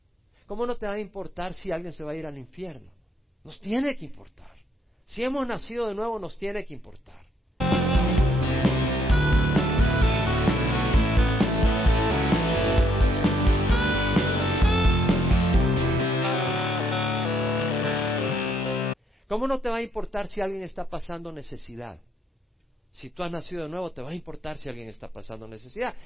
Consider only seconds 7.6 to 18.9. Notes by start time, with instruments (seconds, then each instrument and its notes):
Already playing: distorted electric guitar F2 C3, overdriven electric guitar F3, twelve-string acoustic guitar A3 C4 F4 A4, tenor saxophone C4
7.71 picked electric bass F1, twelve-string acoustic guitar F3 A3 C4 F4 A4, distorted electric guitar F3, grand piano F4 A4, snare, open hi-hat
7.95 picked electric bass B1, twelve-string acoustic guitar A3 C4 F4 A4, distorted electric guitar A3, kick
8.06 twelve-string acoustic guitar C4 F4 A4, snare
8.18 picked electric bass C2, twelve-string acoustic guitar C3 E3 G3 C4 E4 C5, distorted electric guitar C3, grand piano C4 E4 G4, kick, open hi-hat
8.31 twelve-string acoustic guitar G3 C4 E4 C5
8.40 picked electric bass E1, twelve-string acoustic guitar G3 C4 E4 C5, distorted electric guitar G4
8.63 picked electric bass C2, twelve-string acoustic guitar C3 E3 G3 C4 E4 C5, grand piano C4 E4 G4, distorted electric guitar C5, snare, open hi-hat
8.75 twelve-string acoustic guitar G3 C4 E4 C5
8.87 picked electric bass C2, distorted electric guitar G4
8.98 twelve-string acoustic guitar G3 C4 E4 C5
9.07 picked electric bass D1, distorted electric guitar D2, twelve-string acoustic guitar D3 A3, tonewheel organ A3 D4 E4 F#4, grand piano D4 E4 F#4, kick, open hi-hat, shaker
9.11 twelve-string acoustic guitar E4 F#4 A4, tenor saxophone B4
9.21 shaker
9.32 picked electric bass D1, distorted electric guitar A2, twelve-string acoustic guitar A3 E4 F#4 A4, kick, shaker
9.55 picked electric bass D1, distorted electric guitar A2, twelve-string acoustic guitar D3 A3 E4 F#4 A4, grand piano D4 E4 F#4, tenor saxophone A4, snare, open hi-hat, shaker
9.67 shaker
9.78 picked electric bass D1, distorted electric guitar D3, twelve-string acoustic guitar A3 E4, tenor saxophone B4, kick, shaker
9.82 twelve-string acoustic guitar F#4 A4
9.92 twelve-string acoustic guitar E4 F#4 A4
10.01 picked electric bass A1, overdriven electric guitar A3, grand piano D4 E4 F#4, distorted electric guitar E4, tenor saxophone A4, kick, open hi-hat, shaker
10.15 twelve-string acoustic guitar E4 F#4 A4
10.25 picked electric bass D1, overdriven electric guitar D3, distorted electric guitar A3, twelve-string acoustic guitar A3 E4 F#4 A4, tenor saxophone F#4
10.46 picked electric bass B1, twelve-string acoustic guitar D3 A3 E4 F#4 A4, grand piano D4 E4 F#4, distorted electric guitar E4, tenor saxophone E4, snare, open hi-hat, shaker
10.61 twelve-string acoustic guitar E4 F#4 A4
10.70 distorted electric guitar A3, tenor saxophone F#4, shaker
10.84 twelve-string acoustic guitar E4 F#4 A4
10.92 picked electric bass A1, distorted electric guitar A2, twelve-string acoustic guitar A2 E3, tonewheel organ A3 C#4 E4 A4, grand piano C#4 E4 A4, tenor saxophone E4, kick, open hi-hat, shaker
10.97 twelve-string acoustic guitar A3 C#4 E4 A4
11.04 shaker
11.15 distorted electric guitar E3, twelve-string acoustic guitar A3 C#4 E4, tenor saxophone B3, kick, shaker
11.19 twelve-string acoustic guitar A4
11.38 picked electric bass A1, twelve-string acoustic guitar A2 E3 A3 C#4, distorted electric guitar A3, tenor saxophone A3, grand piano C#4 E4 A4, snare, open hi-hat, shaker
11.42 twelve-string acoustic guitar E4 A4
11.50 shaker
11.61 picked electric bass A2, twelve-string acoustic guitar A3 C#4, kick, shaker
11.65 tenor saxophone B3, distorted electric guitar C#4, twelve-string acoustic guitar E4 A4
11.75 twelve-string acoustic guitar A3 C#4 E4 A4
11.84 picked electric bass A1, grand piano C#4 E4 A4, overdriven electric guitar E4, distorted electric guitar A4, kick, open hi-hat, shaker
11.89 tenor saxophone A3
11.96 twelve-string acoustic guitar A3 C#4 E4 A4, shaker
12.08 picked electric bass C#2, tenor saxophone F#3, twelve-string acoustic guitar A3 C#4 E4 A4, distorted electric guitar E4, shaker
12.30 picked electric bass A1, twelve-string acoustic guitar A2 E3 A3 C#4 E4 A4, grand piano C#4 E4 F#4, distorted electric guitar A4, snare, open hi-hat, shaker
12.35 tenor saxophone E3
12.43 twelve-string acoustic guitar A3 C#4 E4 A4
12.54 picked electric bass F#1, distorted electric guitar E4, shaker
12.66 twelve-string acoustic guitar A3 C#4 E4 A4
12.77 picked electric bass G1, distorted electric guitar G2, twelve-string acoustic guitar G3 B3 D4 G4 A4, tonewheel organ B3 D4 G4 A4, grand piano B3 G4 A4, kick, open hi-hat, shaker
12.89 shaker
13.00 picked electric bass G1, distorted electric guitar D3, overdriven electric guitar G3, twelve-string acoustic guitar B3 D4 G4 A4, kick, shaker
13.23 picked electric bass G1, twelve-string acoustic guitar G3 B3 D4 G4 A4, distorted electric guitar G3, grand piano B3 G4 B4, snare, open hi-hat, shaker
13.35 shaker
13.46 picked electric bass G1, twelve-string acoustic guitar B3 D4 G4 A4, distorted electric guitar B3, kick, shaker
13.58 twelve-string acoustic guitar D4 G4 A4
13.69 picked electric bass D2, grand piano B3 G4 A4, overdriven electric guitar D4, distorted electric guitar G4, tenor saxophone B4, kick, open hi-hat, shaker
13.80 twelve-string acoustic guitar D4 G4 A4
13.91 picked electric bass G1, twelve-string acoustic guitar B3 D4 G4 A4, distorted electric guitar D4, shaker
14.14 picked electric bass F#1, twelve-string acoustic guitar G3 B3 D4 G4 A4, grand piano B3 G4 B4, distorted electric guitar G4, snare, open hi-hat, shaker
14.19 tenor saxophone B4
14.27 twelve-string acoustic guitar D4 G4 A4
14.38 distorted electric guitar D4, tenor saxophone A4, shaker
14.50 twelve-string acoustic guitar D4 G4 A4
14.60 picked electric bass F1, distorted electric guitar F2, twelve-string acoustic guitar F3 A3 C4 F4 A4, tonewheel organ A3 C4 F4 A4, grand piano C4 F4 A4, tenor saxophone A4, kick, open hi-hat, shaker
14.73 shaker
14.84 distorted electric guitar C3, overdriven electric guitar F3, twelve-string acoustic guitar A3 C4 F4 A4, kick, shaker
14.96 shaker
15.06 picked electric bass F1, distorted electric guitar F3, twelve-string acoustic guitar F3 A3 C4 F4 A4, grand piano C4 F4 A4, snare, open hi-hat, shaker
15.18 shaker
15.30 picked electric bass F2, twelve-string acoustic guitar A3 C4 F4 A4, distorted electric guitar A3, kick, shaker
15.42 twelve-string acoustic guitar C4 F4 A4, shaker
15.52 picked electric bass C2, distorted electric guitar C3, twelve-string acoustic guitar C3 E3 G3 C4 E4 C5, tonewheel organ G3 C4 E4 G4, grand piano C4 E4 G4, kick, open hi-hat, shaker
15.64 twelve-string acoustic guitar G3 C4 E4 C5, shaker
15.75 picked electric bass E1, twelve-string acoustic guitar G3 C4 E4 C5, distorted electric guitar G4, shaker
15.89 shaker
15.99 twelve-string acoustic guitar C3 E3 G3 C4 E4 C5, grand piano C4 E4 G4, distorted electric guitar C5
16.12 twelve-string acoustic guitar G3 C4 E4 C5
16.23 tenor saxophone G3, distorted electric guitar G4
16.33 tenor saxophone F#3, twelve-string acoustic guitar C4 E4 C5
16.37 twelve-string acoustic guitar G3
16.44 distorted electric guitar D2 A2 D3, tonewheel organ F#3 A3 D4 F#4
16.80 tenor saxophone D3
16.91 tenor saxophone F#3
17.25 tenor saxophone E3
17.59 distorted electric guitar D2 A2 D3
17.71 tenor saxophone D3
17.82 distorted electric guitar D2 A2 D3, tenor saxophone D3
18.19 tenor saxophone C3
18.29 distorted electric guitar C3 G3, tonewheel organ G3 E4 G4 C5
18.33 distorted electric guitar C4
18.65 tenor saxophone C3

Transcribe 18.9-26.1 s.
¿Cómo no te va a importar si alguien está pasando necesidad? Si tú has nacido de nuevo, te va a importar si alguien está pasando necesidad.